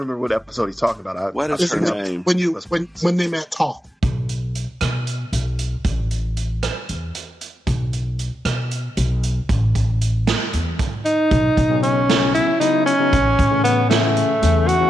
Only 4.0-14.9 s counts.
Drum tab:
HH |xxxxxxx|xxxxxxx|xxxxxxx|xxxxxxx|
SD |---r---|---r---|---r---|---o---|
BD |o------|o------|o------|oo---o-|

HH |xxxxxxx|xxxxxxx|
SD |---o---|---o---|
BD |oo-----|oo-----|